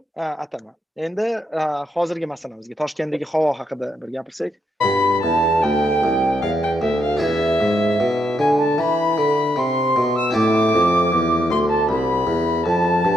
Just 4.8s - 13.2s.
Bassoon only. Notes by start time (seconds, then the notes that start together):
4.84 G2
5.24 E2
5.63 D2
6.03 C2
6.43 E2
6.82 D2
7.22 E2
7.61 G#2
8.00 B2
8.39 D3
8.79 E3
9.18 D3
9.58 C3
9.97 B2
10.36 A2
10.75 F2
11.13 E2
11.51 D2
11.88 C2
12.27 E2
12.66 F2
13.05 G2